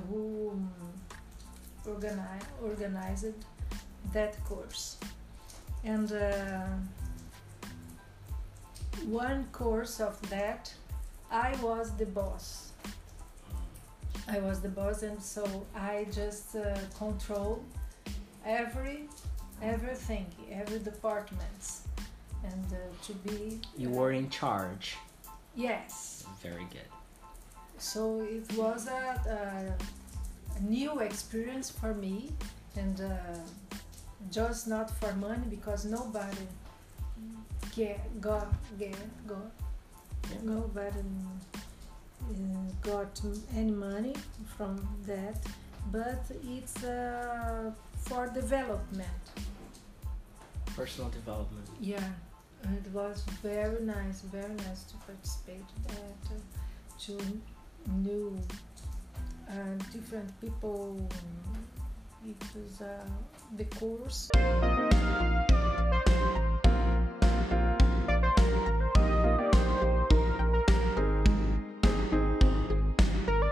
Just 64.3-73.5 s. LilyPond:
<<
  \new Staff \with { instrumentName = "Analog synth lead" } { \time 4/4 \key bes \major \tempo 4 = 104 c''8 ees''8 f''4 d''8. c''16 c''8. r16 | r2 r8 d''16 c''16 bes'8. c''16 | ees''8. d''16 c''4 bes'8. bes'16 bes'8. r16 | r2. r8 bes'16 d''16 | }
  \new Staff \with { instrumentName = "Synth arpeggio sound" } { \time 4/4 \key bes \major f8 r8 bes8 f'8 c'8 f''8 f'8 bes''8 | f8 r8 bes8 f'8 c'8 f''8 f'8 bes''8 | g8 r8 bes8 g'8 ees'8 g''8 g'8 bes'8 | aes8 r8 bes8 ees'8 c'8 aes'8 ees'8 bes'8 | }
  \new Staff \with { instrumentName = "Grand piano" } { \time 4/4 \key bes \major <bes c' f'>16 r16 <bes c' f'>16 <bes c' ees'>4 r2 r16 | <bes c' f'>8 r8 <bes c' f'>16 r16 <bes c' f'>4 r4. | <bes ees' g'>16 r16 <bes ees' f'>16 <bes ees' g'>4 r4. r16 <c' ees' aes'>8~ | <c' ees' aes'>8. r16 <c' ees' aes'>16 r16 <c' ees' aes'>4 r4. | }
  \new Staff \with { instrumentName = "Analog synth bass" } { \clef bass \time 4/4 \key bes \major bes,,4 bes,,8 bes,,8 bes,,8 bes,,8 bes,,8 a,,8 | bes,,4 bes,,8 bes,,8 bes,,8 bes,,8 bes,,8 a,,8 | bes,,4 bes,,8 bes,,8 bes,,8 bes,,8 bes,,8 aes,,8~ | aes,,4 aes,,8 aes,,8 aes,,8 aes,,8 aes,,8 aes,,8 | }
  \new DrumStaff \with { instrumentName = "Drums" } \drummode { \time 4/4 bd4 <bd sn>4 bd4 <bd sn>4 | bd4 <bd sn>4 bd4 <bd sn>4 | bd4 <bd sn>4 bd4 <bd sn>4 | bd4 <bd sn>4 bd4 <bd sn>4 | }
>>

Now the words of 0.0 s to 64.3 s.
who um, organize, organized that course and uh, one course of that, I was the boss. I was the boss, and so I just uh, control every everything, every departments, and uh, to be. You were in charge. Yes. Very good. So it was a, a, a new experience for me, and uh, just not for money because nobody get got get got Yeah. nobody uh, got any money from that, but it's uh, for development. Personal development. Yeah, it was very nice, very nice to participate in that, uh, to know uh, different people. It was uh, the course